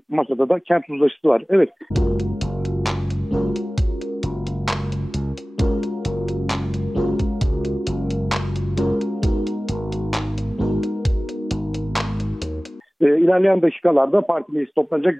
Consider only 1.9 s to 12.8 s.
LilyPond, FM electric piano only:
\new Staff \with { instrumentName = "FM electric piano" } { \time 4/4 \key fis \major \tempo 4 = 66 <gis cis' eis' fis' ais'>4. <gis cis' eis' fis' ais'>2~ <gis cis' eis' fis' ais'>8 | <gis cis' eis' fis' ais'>4. <gis cis' eis' fis' ais'>2 <gis cis' eis' fis' ais'>8 | <gis b dis' fis' ais'>4. <gis b dis' fis' ais'>2~ <gis b dis' fis' ais'>8 | }